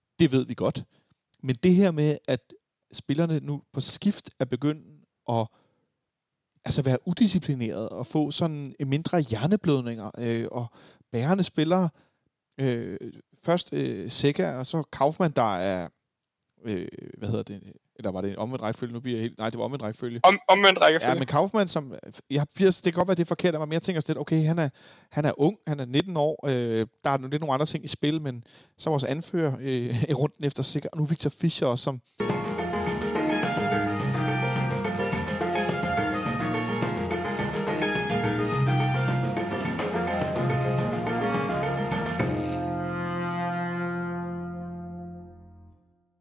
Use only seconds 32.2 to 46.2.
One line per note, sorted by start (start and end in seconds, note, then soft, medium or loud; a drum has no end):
32.20 32.39 A#1 loud
32.20 32.39 G#3 medium
32.20 32.39 G#4 medium
32.20 32.40 A#4 medium
32.20 32.43 C#5 medium
32.20 32.45 C#6 medium
32.30 32.52 F3 medium
32.30 cowbell medium
32.30 high conga loud
32.30 short guiro medium
32.44 32.70 F2 medium
32.44 32.56 G#3 medium
32.44 32.56 G#4 medium
32.44 32.56 A#4 medium
32.44 cowbell medium
32.44 short guiro medium
32.58 32.70 F3 medium
32.58 32.70 F4 medium
32.58 32.70 F5 medium
32.58 cowbell loud
32.58 high conga soft
32.58 low agogo loud
32.58 long guiro medium
32.58 claves medium
32.72 32.86 F2 medium
32.72 32.95 G#3 medium
32.72 32.96 G#3 medium
32.72 32.96 G#4 medium
32.72 32.96 A#4 medium
32.72 high conga soft
32.72 low agogo medium
32.86 33.52 D#2 loud
32.86 cowbell medium
32.86 high conga medium
32.86 low agogo loud
32.86 short guiro medium
32.86 claves medium
33.01 33.12 G#3 medium
33.01 33.13 G#4 medium
33.01 33.13 A#4 medium
33.01 cowbell medium
33.01 high conga soft
33.01 low agogo medium
33.01 short guiro medium
33.15 33.26 D#3 medium
33.15 33.47 F3 medium
33.15 33.27 D#4 medium
33.15 33.27 D#5 medium
33.15 cowbell loud
33.15 high conga soft
33.15 low agogo medium
33.15 long guiro medium
33.29 33.52 G#3 medium
33.29 33.52 G#4 medium
33.29 33.43 G#4 medium
33.29 33.53 A#4 medium
33.29 33.43 G#5 loud
33.29 high conga soft
33.29 low agogo loud
33.29 claves medium
33.43 33.58 F5 loud
33.43 cowbell medium
33.43 high conga loud
33.43 short guiro medium
33.57 33.97 G#2 loud
33.57 33.81 G#3 medium
33.57 33.81 G#4 medium
33.57 33.81 A#4 medium
33.57 33.84 F5 loud
33.57 cowbell medium
33.57 high conga loud
33.57 low agogo medium
33.57 short guiro medium
33.71 33.94 D#3 loud
33.71 cowbell loud
33.71 high conga soft
33.71 low conga medium
33.71 low agogo loud
33.71 long guiro medium
33.71 claves medium
33.86 34.09 G#3 medium
33.86 34.09 G#4 medium
33.86 34.09 A#4 medium
33.86 34.13 D#5 medium
33.86 34.13 D#6 medium
33.86 high conga soft
34.00 34.65 C2 loud
34.00 cowbell medium
34.00 high conga medium
34.00 low timbale medium
34.00 low agogo medium
34.00 short guiro medium
34.13 34.36 D#3 medium
34.13 34.37 F3 medium
34.13 34.37 F4 medium
34.13 34.71 G4 medium
34.13 34.38 F5 medium
34.13 34.71 G5 loud
34.13 cowbell medium
34.13 short guiro medium
34.28 cowbell loud
34.28 high conga soft
34.28 low agogo loud
34.28 long guiro medium
34.28 claves medium
34.42 34.65 A#3 medium
34.42 34.65 A#4 medium
34.42 34.66 C5 medium
34.42 high conga soft
34.42 low agogo loud
34.56 34.78 F3 medium
34.56 cowbell medium
34.56 high conga medium
34.56 short guiro medium
34.70 34.96 G2 medium
34.70 34.82 A#3 medium
34.70 34.82 A#4 medium
34.70 34.82 C5 medium
34.70 cowbell medium
34.70 short guiro medium
34.84 34.96 F3 medium
34.84 34.96 F4 medium
34.84 34.96 F5 medium
34.84 cowbell loud
34.84 high conga soft
34.84 low agogo loud
34.84 long guiro medium
34.84 claves medium
34.98 35.11 G2 medium
34.98 35.21 G3 medium
34.98 35.22 A#3 medium
34.98 35.22 A#4 medium
34.98 35.22 C5 medium
34.98 high conga soft
34.98 low agogo medium
35.12 35.78 F2 medium
35.12 cowbell medium
35.12 high conga medium
35.12 low agogo loud
35.12 short guiro medium
35.12 claves medium
35.26 35.39 G#3 medium
35.26 35.39 G#4 medium
35.26 35.39 C5 medium
35.26 cowbell medium
35.26 low agogo medium
35.26 short guiro medium
35.40 35.52 F3 medium
35.40 35.72 F3 medium
35.40 35.52 F4 medium
35.40 35.53 F5 medium
35.40 cowbell loud
35.40 high conga soft
35.40 low agogo medium
35.40 long guiro medium
35.55 35.78 G#3 medium
35.55 35.78 G#4 medium
35.55 35.63 G#4 medium
35.55 35.78 C5 medium
35.55 35.62 G#5 medium
35.55 high conga soft
35.55 low agogo loud
35.55 claves medium
35.69 35.83 F5 medium
35.69 cowbell medium
35.69 high conga loud
35.69 short guiro medium
35.83 36.22 F2 loud
35.83 36.06 G#3 medium
35.83 36.06 G#4 medium
35.83 36.07 C5 medium
35.83 36.10 F5 loud
35.83 cowbell medium
35.83 high conga medium
35.83 low agogo medium
35.83 short guiro medium
35.97 36.20 D#3 medium
35.97 cowbell loud
35.97 high conga soft
35.97 low conga medium
35.97 low agogo loud
35.97 long guiro medium
35.97 claves medium
36.11 36.35 G#3 medium
36.11 36.35 G#4 medium
36.11 36.35 C5 medium
36.11 36.38 D#5 loud
36.11 36.39 D#6 medium
36.11 high conga soft
36.25 36.91 A#1 loud
36.25 cowbell medium
36.25 high conga medium
36.25 low timbale medium
36.25 low agogo medium
36.25 short guiro medium
36.39 36.62 D#3 medium
36.39 36.63 F3 loud
36.39 36.63 F4 medium
36.39 36.93 C#5 medium
36.39 36.63 F5 medium
36.39 36.93 C#6 medium
36.39 cowbell medium
36.39 high conga medium
36.39 short guiro medium
36.54 cowbell loud
36.54 high conga soft
36.54 low agogo loud
36.54 long guiro medium
36.54 claves medium
36.68 36.91 G#3 medium
36.68 36.92 G#4 medium
36.68 36.92 A#4 medium
36.68 high conga soft
36.68 low agogo medium
36.82 37.05 F3 medium
36.82 cowbell medium
36.82 high conga loud
36.82 short guiro medium
36.96 37.23 F2 loud
36.96 37.08 G#3 medium
36.96 37.08 G#4 medium
36.96 37.08 A#4 medium
36.96 cowbell medium
36.96 short guiro medium
37.10 37.22 F3 medium
37.10 37.23 F4 medium
37.10 37.23 F5 medium
37.10 cowbell loud
37.10 high conga soft
37.10 low agogo loud
37.10 long guiro medium
37.10 claves medium
37.24 37.38 F2 medium
37.24 37.47 G#3 medium
37.24 37.48 G#3 medium
37.24 37.48 G#4 medium
37.24 37.48 A#4 medium
37.24 high conga soft
37.24 low agogo medium
37.39 38.04 D#2 medium
37.39 cowbell medium
37.39 high conga medium
37.39 low timbale medium
37.39 low agogo loud
37.39 short guiro medium
37.39 claves medium
37.53 37.65 G#3 medium
37.53 37.65 G#4 medium
37.53 37.65 A#4 medium
37.53 cowbell medium
37.53 high conga soft
37.53 low agogo medium
37.53 short guiro medium
37.67 37.79 D#3 medium
37.67 37.99 F3 medium
37.67 37.79 D#4 medium
37.67 37.79 D#5 medium
37.67 cowbell loud
37.67 high conga soft
37.67 low agogo medium
37.67 long guiro medium
37.81 38.05 G#3 medium
37.81 38.05 G#4 medium
37.81 38.08 G#4 medium
37.81 38.05 A#4 medium
37.81 38.08 G#5 loud
37.81 high conga soft
37.81 low agogo loud
37.81 claves medium
37.95 cowbell medium
37.95 high conga loud
37.95 short guiro medium
38.09 38.49 A#1 loud
38.09 38.33 G#3 medium
38.09 38.34 G#4 medium
38.09 38.34 A#4 medium
38.09 38.17 F5 loud
38.09 cowbell medium
38.09 high conga medium
38.09 low agogo medium
38.09 short guiro medium
38.23 38.46 D#3 medium
38.23 38.38 F5 medium
38.23 cowbell loud
38.23 high conga soft
38.23 low conga medium
38.23 low agogo loud
38.23 long guiro medium
38.23 claves medium
38.38 38.61 G#3 medium
38.38 38.61 G#4 medium
38.38 38.62 A#4 medium
38.38 38.64 D#5 medium
38.38 38.64 D#6 medium
38.38 high conga soft
38.52 39.17 C2 loud
38.52 cowbell medium
38.52 high conga medium
38.52 low agogo medium
38.52 short guiro medium
38.66 38.89 D#3 medium
38.66 38.90 F3 medium
38.66 38.90 F4 medium
38.66 38.93 G4 medium
38.66 38.90 F5 medium
38.66 38.93 G5 loud
38.66 cowbell medium
38.66 short guiro medium
38.80 cowbell loud
38.80 high bongo medium
38.80 high conga soft
38.80 low agogo loud
38.80 long guiro medium
38.80 claves medium
38.94 39.18 A#3 medium
38.94 39.18 A#4 medium
38.94 39.18 C5 medium
38.94 39.34 F5 medium
38.94 high bongo loud
38.94 high conga soft
38.94 low agogo loud
39.08 39.31 F3 medium
39.08 cowbell medium
39.08 high conga loud
39.08 short guiro medium
39.22 39.49 G2 loud
39.22 39.34 A#3 medium
39.22 39.35 A#4 medium
39.22 39.35 C5 medium
39.22 cowbell medium
39.22 low bongo medium
39.22 short guiro medium
39.36 39.49 F3 medium
39.36 39.49 F4 medium
39.36 39.49 F5 medium
39.36 cowbell loud
39.36 low bongo medium
39.36 high conga soft
39.36 low agogo loud
39.36 long guiro medium
39.36 claves medium
39.50 39.64 G2 medium
39.50 39.73 G3 medium
39.50 39.74 A#3 medium
39.50 39.75 A#4 medium
39.50 39.75 C5 medium
39.50 low bongo medium
39.50 high conga soft
39.50 high timbale loud
39.50 low agogo medium
39.61 high timbale loud
39.65 40.30 F2 loud
39.65 cowbell medium
39.65 high conga medium
39.65 low agogo loud
39.65 short guiro medium
39.65 claves medium
39.79 39.91 G#3 medium
39.79 39.91 G#4 medium
39.79 39.92 C5 medium
39.79 cowbell medium
39.79 low bongo loud
39.79 high conga soft
39.79 low timbale medium
39.79 low agogo medium
39.79 short guiro medium
39.93 40.05 F3 medium
39.93 40.07 F3 medium
39.93 40.07 A#3 loud
39.93 40.06 F4 medium
39.93 40.06 F5 medium
39.93 cowbell loud
39.93 high conga soft
39.93 low agogo medium
39.93 long guiro medium
40.07 40.31 G#3 medium
40.07 40.34 G#3 medium
40.07 40.36 C4 medium
40.07 40.31 G#4 medium
40.07 40.31 C5 medium
40.07 high conga soft
40.07 low agogo loud
40.07 claves medium
40.21 cowbell medium
40.21 high conga loud
40.21 short guiro medium
40.36 40.75 C2 medium
40.36 40.59 F3 loud
40.36 40.91 F3 medium
40.36 40.91 G#3 loud
40.36 40.59 F4 medium
40.36 40.59 F5 medium
40.36 cowbell medium
40.36 high conga medium
40.36 low agogo medium
40.36 short guiro medium
40.50 cowbell loud
40.50 high conga soft
40.50 low conga medium
40.50 low agogo loud
40.50 long guiro medium
40.50 claves medium
40.64 40.76 G#3 medium
40.64 40.76 G#4 medium
40.64 40.76 C5 medium
40.64 high conga soft
40.78 41.44 A#1 loud
40.78 40.90 G#3 medium
40.78 40.90 G#4 medium
40.78 40.90 C5 medium
40.78 cowbell medium
40.78 high conga medium
40.78 low timbale medium
40.78 low agogo medium
40.78 short guiro medium
40.92 41.04 F3 medium
40.92 41.06 F3 medium
40.92 41.06 G#3 medium
40.92 41.04 F4 medium
40.92 41.04 F5 medium
40.92 cowbell medium
40.92 high conga medium
40.92 short guiro medium
41.06 41.18 F3 medium
41.06 41.21 F3 medium
41.06 41.20 A#3 loud
41.06 41.18 F4 medium
41.06 41.19 F5 medium
41.06 cowbell loud
41.06 high conga soft
41.06 low agogo loud
41.06 long guiro medium
41.06 claves medium
41.20 41.44 G#3 medium
41.20 41.49 A#3 medium
41.20 41.49 C#4 loud
41.20 41.44 G#4 medium
41.20 41.44 A#4 medium
41.20 high conga soft
41.20 low agogo medium
41.34 cowbell medium
41.34 high conga loud
41.34 short guiro medium
41.48 41.75 C#2 medium
41.48 41.72 F3 medium
41.48 41.63 F3 medium
41.48 41.62 G#3 loud
41.48 41.72 F4 medium
41.48 41.72 F5 medium
41.48 cowbell medium
41.48 short guiro medium
41.63 41.77 F3 medium
41.63 41.77 A#3 medium
41.63 cowbell loud
41.63 high conga soft
41.63 low agogo loud
41.63 long guiro medium
41.63 claves medium
41.77 41.91 D#2 medium
41.77 41.91 F3 medium
41.77 42.00 G#3 medium
41.77 41.92 G#3 medium
41.77 42.00 G#4 medium
41.77 42.01 A#4 medium
41.77 high conga soft
41.77 low agogo medium
41.91 42.16 F2 medium
41.91 42.12 F3 medium
41.91 42.12 A#3 medium
41.91 cowbell medium
41.91 high conga medium
41.91 low timbale medium
41.91 low agogo loud
41.91 short guiro medium
41.91 claves medium
42.05 42.17 F3 medium
42.05 42.17 F4 medium
42.05 42.17 F5 medium
42.05 cowbell medium
42.05 high conga soft
42.05 low agogo medium
42.05 short guiro medium
42.19 45.67 F1 medium
42.19 45.66 F3 medium
42.19 45.22 F3 loud
42.19 45.67 C4 medium
42.19 45.67 D#4 medium
42.19 45.67 F4 medium
42.19 45.67 G#4 medium
42.19 45.68 C5 medium
42.19 low bongo loud
42.19 low conga loud
42.19 low timbale loud
42.19 long guiro loud
42.19 claves loud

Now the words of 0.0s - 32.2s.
Det ved vi godt. Men det her med, at spillerne nu på skift er begyndt at altså være udisciplineret og få sådan en mindre hjerneblødninger øh, og bærende spillere. Øh, først øh, Sega, og så Kaufmann, der er øh, hvad hedder det, eller var det en omvendt rækkefølge? Nu bliver jeg helt... Nej, det var omvendt rækkefølge. Om, omvendt rækkefølge. Ja, men Kaufmann, som... Jeg, det kan godt være, det er forkert men jeg tænker sådan okay, han er, han er ung, han er 19 år, øh, der er lidt nogle andre ting i spil, men så vores anfører øh, i runden efter sikker, og nu Victor Fischer også, som,